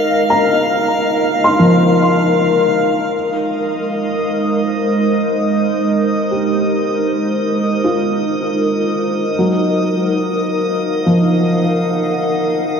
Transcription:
Already playing: G#3 D#4 A#4 D#5 F5 F6
0.30 A#5
1.44 C6
1.59 F3
3.12 G#3 D#5 D#6
3.85 C5
6.31 G4
7.84 F4
9.39 F#3
9.74 F5
10.57 F#5
11.06 F3

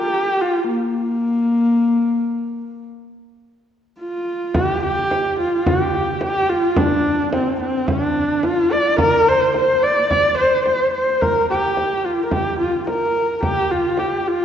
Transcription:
Already playing: G4
0.40 F4
0.69 A#3
4.00 F4
4.54 G4, frame drum
4.84 G4
5.11 frame drum
5.39 F4, frame drum
5.66 G4, frame drum
6.09 frame drum
6.21 G4, frame drum
6.50 F4
6.76 D4, frame drum
7.19 frame drum
7.33 C4, frame drum
7.60 C4, frame drum
7.87 D4, frame drum
8.43 F4, frame drum
8.72 D5
8.98 A#4, frame drum
9.28 C5
9.41 frame drum
9.54 C5, frame drum
9.82 D5, frame drum
10.10 D5, frame drum
10.38 C5
10.52 frame drum
10.66 C5, frame drum
10.94 C5
11.22 A#4, frame drum
11.50 G4
11.64 frame drum
11.77 frame drum
12.05 F4, frame drum
12.25 A#4
12.31 G4, frame drum
12.60 F4
12.73 frame drum
12.87 A#4, frame drum
13.43 G4, frame drum
13.70 F4, frame drum
13.97 G4, frame drum
14.28 F4

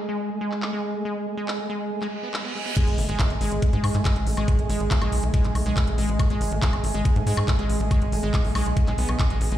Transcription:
Already playing: G#4 D#5 G#5
0.09 G#3
0.30 A3
0.41 G#3
0.52 clap
0.62 A3, clap
0.73 G#3
0.95 A3
1.05 G#3
1.27 A3
1.37 G#3
1.48 clap
1.59 A3
1.69 G#3
1.91 A3, reverse cymbal
2.02 G#3, clap
2.23 B3
2.34 G#3, clap
2.44 B3
2.55 G#3
2.66 B3
2.77 G#3, kick, closed hi-hat, crash, impact
2.87 G#1, closed hi-hat
2.98 G#1 A3, open hi-hat
3.09 G#1 G#3, closed hi-hat
3.20 kick, clap, closed hi-hat, high woodblock
3.30 G#1 A3, closed hi-hat
3.41 G#1 G#3, open hi-hat
3.52 G#1, closed hi-hat
3.62 A3, kick, closed hi-hat
3.73 G#2 G#3, closed hi-hat
3.84 G#2, open hi-hat, high woodblock
3.94 G#2 A3, clap, closed hi-hat
4.05 G#3, kick, clap, closed hi-hat
4.16 A1, closed hi-hat
4.27 A1 A3, open hi-hat
4.37 A1 G#3, closed hi-hat, high woodblock
4.48 kick, closed hi-hat
4.59 G#1 A3, closed hi-hat
4.69 G#1 G#3, open hi-hat
4.80 G#1, closed hi-hat
4.91 A3, kick, clap, closed hi-hat
5.02 B1 G#3, closed hi-hat, high woodblock
5.12 B1, open hi-hat
5.23 B1 A3, closed hi-hat
5.34 G#3, kick, closed hi-hat
5.44 B1, clap, closed hi-hat
5.55 B1 A3, open hi-hat, high woodblock
5.66 B1 G#3, closed hi-hat
5.77 kick, clap, closed hi-hat
5.87 A1 A3, closed hi-hat
5.98 A1 G#3, open hi-hat
6.09 A1, closed hi-hat
6.19 A3, kick, closed hi-hat, high woodblock
6.30 G#1 G#3, closed hi-hat
6.41 G#1, open hi-hat
6.52 G#1 A3, closed hi-hat
6.62 G#3, kick, clap, closed hi-hat
6.73 G#1, closed hi-hat, high woodblock
6.84 G#1 A3, open hi-hat
6.94 G#1 G#3, closed hi-hat
7.05 kick, closed hi-hat
7.16 G#2 A3, closed hi-hat
7.27 G#2 G#3, open hi-hat
7.37 G#2, clap, high woodblock
7.48 A3, kick, clap, closed hi-hat
7.59 A1 G#3, closed hi-hat
7.69 A1, open hi-hat
7.80 A1 A3, closed hi-hat
7.91 G#3, kick, closed hi-hat, high woodblock
8.02 G#1, closed hi-hat
8.12 G#1 A3, open hi-hat
8.23 G#1 G#3, closed hi-hat
8.34 kick, clap, closed hi-hat
8.44 B1 A3, open hi-hat
8.55 B1 G#3, open hi-hat, high woodblock
8.66 B1, closed hi-hat
8.77 A3, kick, closed hi-hat
8.87 B1 G#3, clap, closed hi-hat
8.98 B1 B3, open hi-hat
9.09 B1, closed hi-hat, high woodblock
9.19 F#3, kick, clap, closed hi-hat
9.30 A1 G#3, closed hi-hat
9.41 A1, open hi-hat
9.52 A1 G#3, closed hi-hat

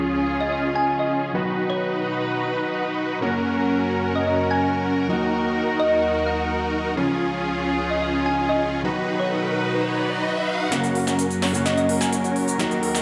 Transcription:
Already playing: C#2 C#3 F3 G#3 C#4 F4 G#4
0.40 D#5
0.52 D#5
0.76 G#5
0.99 D#5
1.33 B2 D#3 F#3 B3 D#4 F#4 B4
1.70 C#5
3.21 F#2 C#3 F#3 A#3 C#4 F#4 A#4
4.16 D#5
4.27 D#5
4.51 G#5
5.08 D#2 D#3 F#3 A#3 D#4 F#4 A#4
5.80 D#5
6.26 F#5
6.96 C#2 C#3 F3 G#3 C#4 F4 G#4, riser
7.90 D#5
8.02 D#5
8.26 G#5
8.49 D#5
8.83 B2 D#3 F#3 B3 D#4 F#4 B4
9.20 C#5
10.71 F#2 C#3 F#3 A#3 C#4 F#4 A#4, snare, closed hi-hat, riser, shaker
10.84 closed hi-hat, shaker
10.95 open hi-hat
11.07 C#4 F#4 A#4, snare, closed hi-hat, shaker
11.19 closed hi-hat, shaker
11.31 closed hi-hat, shaker
11.42 C#4 F#4 C#5, snare, open hi-hat
11.53 C#3 F#3 A#3 F#4, closed hi-hat, shaker
11.66 D#5, snare, closed hi-hat, shaker
11.77 D#5, closed hi-hat, shaker
11.89 C#4 F#4 A#4, open hi-hat
12.01 G#5, snare, closed hi-hat, shaker
12.13 closed hi-hat, shaker
12.24 C#4 F#4 C#5, closed hi-hat, shaker
12.36 open hi-hat
12.48 closed hi-hat, shaker
12.58 D#2 D#3 F#3 A#3 D#4 F#4 A#4, snare, closed hi-hat, shaker
12.71 closed hi-hat, shaker
12.83 open hi-hat
12.95 D#4 F#4 A#4, snare, closed hi-hat, shaker

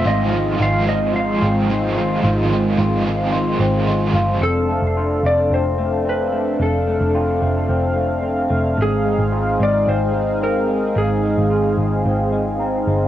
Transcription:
Already playing: A3 C4
0.04 G#1 G#2 D#3 F3 G#3 C4 F4 D#5
0.31 F3 G#3 C4 F4
0.59 G#1 G#2 D#3 F3 G#3 C4 F4
0.63 F5
0.87 F3 G#3 C4 F4 D#5
1.13 F3 G#3 C4 F4 F5
1.41 G#1 F3 G#3 C4 F4
1.68 G#2 D#3 F3 G#3 C4 F4
1.95 F3 G#3 C4 F4
2.23 G#1 G#2 D#3 F3 G#3 C4 F4
2.50 F3 G#3 C4 F4
2.77 G#1 G#2 D#3 F3 G#3 C4 F4
3.05 F3 G#3 C4 F4
3.32 F3 G#3 C4 F4
3.59 G#1 F3 G#3 C4 F4
3.86 G#2 D#3 F3 G#3 C4 F4 C6
4.13 G1 F3 G#3 C4 F4
4.41 F1 F2 C4 D4 A4 F5
4.68 A3 A5
4.82 F1
4.87 C7
4.97 F4
5.23 F1 A3 D5
5.50 F1 C4 C5
5.78 A3
6.05 C4
6.09 B4
6.32 A3
6.60 F1 F2 A4
6.87 A3
7.00 F1
7.15 F4 G5
7.41 F1 A3
7.69 F1 C4
7.96 A3
8.23 C4
8.50 F1 A3
8.77 G#1 G#2 D#4 G#4
8.82 G#4
9.05 G#3
9.19 G#1
9.32 F4
9.60 G#1 G#3 D5
9.87 G#1 C4 C5
10.14 G#3
10.41 C4 A#4
10.69 G#3
10.95 G#1 G#2 G#4
11.23 G#3
11.38 G#1
11.50 F4
11.77 G#1 G#3
12.05 G#1 C4
12.32 G#3
12.59 C4 A#5
12.87 G1 G#3

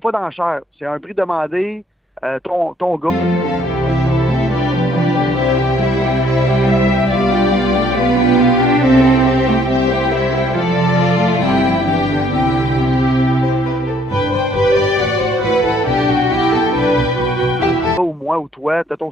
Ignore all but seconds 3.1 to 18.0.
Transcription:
Already playing: F2 G3 C4 F4 A4 F5
3.20 F3 A3 F4 A4 C5
3.42 D3 C4 A4 F5
3.63 C2 E3 E4 G4 C5
3.86 C4 E4 G4 E5
4.08 E4 G4 A4 C5
4.29 A3 C4 E4 G4 E5
4.50 G3 D4 F4 G4 B4 D5
4.72 F3 B3 D4 G4 B4
4.93 E3 D4 F4 G4 B4 D5
5.15 D3 B3 D4 G4 B4
5.36 C3 G3 E4 C5 E5
5.58 E3 C4 G4 G5
5.80 G3 E4 C5 E5
6.01 C4 G4 G5
6.23 G3 E4 C5 E5
6.45 C4 G4 G5
6.66 G3 E4 C5 E5
6.88 C4 G4 G5
7.10 B1 G3 B3 F4 G4 D5 F5
7.31 D4 F4 G4 G5
7.52 B3 F4 G4 F5
7.73 A3 D4 F4 G4 G5
7.95 B3 F4 G4 B4 F5
8.15 D4 F4 G4 G5
8.38 B3 F4 G4 F5
8.59 D4 F4 G4 G5
8.81 C2 C4 G4 A4 C5 E5
9.03 E4 G4 C5 G5
9.24 C4 G4 C5 E5
9.46 A3 E4 G4 C5 G5
9.68 G3 C4 G4 C5 E5
9.89 E4 G4 C5 G5
10.11 C4 E4 G4 C5 E5
10.32 E4 G4 C5 G5
10.53 F1 F3 F4 A4 D5
10.98 F4
11.19 A3
11.41 G1 G3 C4 E4 G4 G5
11.65 F3
11.85 E3 B3 D4 G4 G5
12.09 D3
12.29 C2 D3 C4 E4 G4 G5
12.76 C3 C4 E4 G4
13.43 C5
13.66 B4
13.88 A4
14.10 G1 G2 D4 B4 G5
14.31 G1 G2 C5 G5
14.54 G1 G2 G4 B4 G5
14.76 G1 G2 D5 G5
14.99 A1 A2 F#4 F#5
15.20 A1 A2 C5 F#5
15.42 A1 A2 E4 B4 F#5
15.64 A1 A2 A4 F#5
15.86 B1 B2 D4 G4 G5
16.08 B1 B2 F#4 G5
16.29 B1 B2 E4 G4 G5
16.53 B1 B2 A4 G5
16.73 B1 B2 D4 B4 G5
16.95 B1 B2 G5
17.17 B1 B2 F#4 G5
17.38 B1 B2 G5
17.61 E1 E2 E4 G4 E5
17.82 E1 E2 A4 E5

